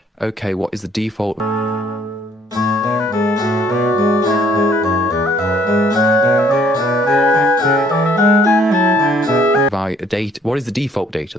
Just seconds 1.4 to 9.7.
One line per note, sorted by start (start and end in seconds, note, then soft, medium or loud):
1.40 2.31 A2 soft
1.40 2.35 A2 medium
1.40 2.49 A3 soft
1.40 2.12 C#4 medium
1.40 2.50 C#4 soft
1.40 2.51 E4 soft
1.40 2.27 A4 medium
2.51 2.82 A2 medium
2.51 3.35 A3 soft
2.51 3.37 E4 soft
2.56 2.81 A2 medium
2.56 3.01 C#5 medium
2.83 3.11 B2 medium
2.83 3.09 B2 medium
3.00 3.12 B4 medium
3.11 3.40 G#2 medium
3.11 3.38 G#2 medium
3.11 3.73 A4 medium
3.36 3.68 A2 medium
3.36 4.21 A3 medium
3.36 4.22 D4 soft
3.36 4.23 F#4 soft
3.41 3.67 A2 medium
3.41 4.27 F#4 medium
3.69 3.96 B2 medium
3.69 3.95 B2 medium
3.69 4.30 D5 medium
3.97 4.25 G#2 medium
3.97 4.24 G#2 medium
4.22 4.54 A2 medium
4.22 5.89 G#3 soft
4.22 5.90 D4 medium
4.22 5.10 E4 medium
4.22 5.91 E4 medium
4.27 4.52 A2 medium
4.27 4.74 C#5 medium
4.55 4.63 G#2 medium
4.55 4.80 G#2 medium
4.72 4.84 B4 medium
4.82 5.10 F#2 medium
4.82 5.08 F#2 medium
4.82 5.13 C#5 medium
5.11 5.19 E2 medium
5.11 5.36 E2 medium
5.11 5.94 B4 medium
5.11 5.28 D5 medium
5.27 5.40 F#5 medium
5.39 5.66 F#2 medium
5.39 5.64 F#2 medium
5.39 5.95 E5 medium
5.67 5.94 G#2 medium
5.67 5.92 G#2 medium
5.90 6.74 A3 medium
5.90 6.74 C#4 medium
5.90 6.75 E4 medium
5.95 6.20 A2 medium
5.95 6.22 A2 medium
5.95 6.77 C#5 medium
5.95 6.40 F#5 loud
6.23 6.48 B2 medium
6.23 6.50 B2 medium
6.39 6.52 E5 medium
6.50 6.77 C#3 medium
6.50 6.76 C#3 medium
6.50 7.06 D5 medium
6.75 7.06 B2 medium
6.75 7.58 D4 medium
6.75 7.58 E4 medium
6.79 7.04 B2 medium
6.79 7.61 B4 medium
7.06 7.34 C#3 medium
7.06 7.32 C#3 medium
7.06 7.64 G#5 loud
7.34 7.42 D3 medium
7.34 7.59 D3 medium
7.57 9.21 C#4 medium
7.57 9.22 E4 medium
7.62 7.89 C#3 medium
7.62 7.87 C#3 medium
7.62 8.47 A4 medium
7.62 7.76 F#5 loud
7.77 7.93 E5 medium
7.89 8.15 E3 medium
7.89 8.17 E3 medium
7.89 8.05 D5 loud
8.06 8.17 E5 medium
8.17 8.45 G#3 medium
8.17 8.42 G#3 medium
8.17 8.45 F#5 loud
8.44 8.69 A3 medium
8.44 8.73 A3 medium
8.44 9.27 E4 medium
8.44 8.59 G#5 loud
8.72 8.97 F#3 medium
8.72 8.99 F#3 medium
8.72 9.08 A5 loud
8.99 9.27 D3 medium
8.99 9.25 D3 medium
9.22 9.69 D4 medium
9.22 9.69 E4 medium
9.27 9.52 B2 medium
9.27 9.36 B2 medium
9.27 9.69 G#4 medium
9.27 9.57 E5 loud
9.55 9.69 C#3 medium
9.55 9.69 G#5 loud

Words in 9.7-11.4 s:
value uh, data? What is the default data?